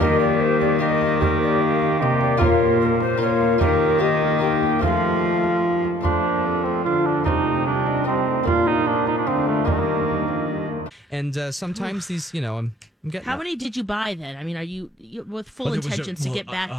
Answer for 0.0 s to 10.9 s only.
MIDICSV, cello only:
0, 0, Header, 1, 2, 480
1, 0, Start_track
1, 0, Tempo, 402685
1, 18, Time_signature, 3, 2, 24, 8
1, 12998, End_track
2, 0, Start_track
2, 0, Title_t, "Cello"
2, 0, Program_c, 0, 42
2, 20, Note_on_c, 0, 51, 82
2, 2404, Note_on_c, 0, 48, 78
2, 2422, Note_off_c, 0, 51, 0
2, 2867, Note_off_c, 0, 48, 0
2, 2874, Note_on_c, 0, 46, 83
2, 4284, Note_off_c, 0, 46, 0
2, 4314, Note_on_c, 0, 51, 81
2, 5715, Note_off_c, 0, 51, 0
2, 5763, Note_on_c, 0, 53, 77
2, 6953, Note_off_c, 0, 53, 0
2, 7215, Note_on_c, 0, 53, 54
2, 8176, Note_on_c, 0, 50, 53
2, 8194, Note_off_c, 0, 53, 0
2, 8664, Note_on_c, 0, 48, 56
2, 8681, Note_off_c, 0, 50, 0
2, 10088, Note_off_c, 0, 48, 0
2, 10095, Note_on_c, 0, 46, 66
2, 11049, Note_on_c, 0, 50, 58
2, 11067, Note_off_c, 0, 46, 0
2, 11525, Note_off_c, 0, 50, 0
2, 11532, Note_on_c, 0, 51, 60
2, 12715, Note_off_c, 0, 51, 0
2, 12998, End_track
0, 0, End_of_file